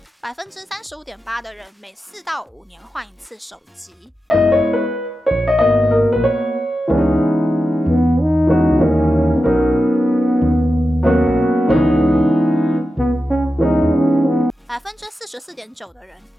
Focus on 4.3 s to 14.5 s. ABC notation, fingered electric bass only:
X:1
M:4/4
L:1/16
Q:"Swing 16ths" 1/4=94
K:C#dor
V:1 name="Fingered electric bass" clef=bass
F,,,2 z4 A,,,2 G,,,3 A,,, z4 | C,,2 z4 E,,4- E,, C,, D,,4 | B,,,2 z4 D,,4- D,, B,,, z2 C,,2- | C,,2 z4 C,,4- C,, E,, z4 |]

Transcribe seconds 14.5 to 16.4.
百分之四十四点九的人